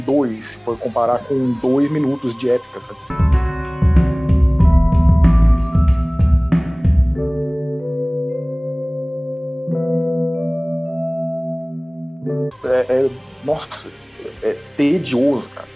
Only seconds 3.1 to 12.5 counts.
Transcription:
Already playing: D3 A3 C4 F#4 A4 D5
3.18 C6, kick
3.32 F#3 F#4, closed hi-hat
3.65 closed hi-hat
3.82 kick
3.95 D3 C4 F#4 D5, snare, closed hi-hat
4.29 kick, closed hi-hat
4.57 E1 E3 B3 B5, kick, closed hi-hat
4.62 G4 E5
4.92 kick, closed hi-hat
5.09 kick
5.24 A1 D6, snare, closed hi-hat
5.42 snare
5.58 open hi-hat
5.73 E6, kick
5.88 closed hi-hat
6.19 kick, closed hi-hat
6.52 snare, closed hi-hat
6.84 kick, closed hi-hat
7.11 D3 C4
7.15 F#4 A4 D5
7.80 B4
8.29 C5
9.67 E3 B3
9.72 G4 B4 E5
10.34 D5
10.85 E5
12.22 D3 C4
12.26 F#4 A4 D5

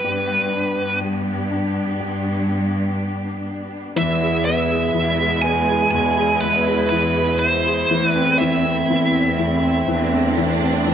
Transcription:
Already playing: G4 B4
0.02 G2 G3 B3 D4
0.53 D4
0.77 G2
1.01 G3
1.51 D4
2.00 G2 G3
3.96 E2 B2 E3 G#3 E4 E5
4.22 G#4
4.45 B3 E5
4.71 G#4
4.94 E2 E3
5.19 G#4
5.42 B3 G#5
5.69 G#4
5.91 E2 B2 G#5
6.18 G#4
6.41 G#3 B4
6.67 G#4
6.89 E3 B4
7.17 G#4
7.39 C5
7.66 G#4
7.89 E2 E3 A3 C4
8.08 B4
8.16 C4
8.38 E3 E5
8.66 C4
8.88 E2 E3
9.15 C4
9.39 E3
9.63 C4
9.87 E2 E3 D4
10.13 C4
10.38 E3
10.62 C4
10.87 E3

